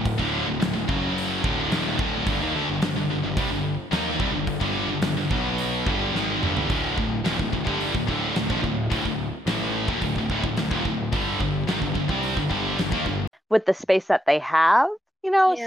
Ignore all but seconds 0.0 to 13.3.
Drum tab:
HH |o---o---o---o---|o---o---o---o---|o---o---o-------|o---o---o---o---|
SD |----o-------o---|----o-------o---|----o-------o---|----o-------o---|
T2 |----------------|----------------|--------------o-|----------------|
FT |----------------|----------------|---------------o|----------------|
BD |oo----o---o---o-|o-------o-----o-|oo----o---o-----|o-o--ooo-oo--oo-|

HH |o---o---o---o---|o---o---o---o---|
SD |----o-------o---|----o-------o---|
T2 |----------------|----------------|
FT |----------------|----------------|
BD |oo-----ooooo-oo-|o-o--ooo-oo--oo-|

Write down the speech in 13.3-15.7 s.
with the space that they have. You know, Yeah.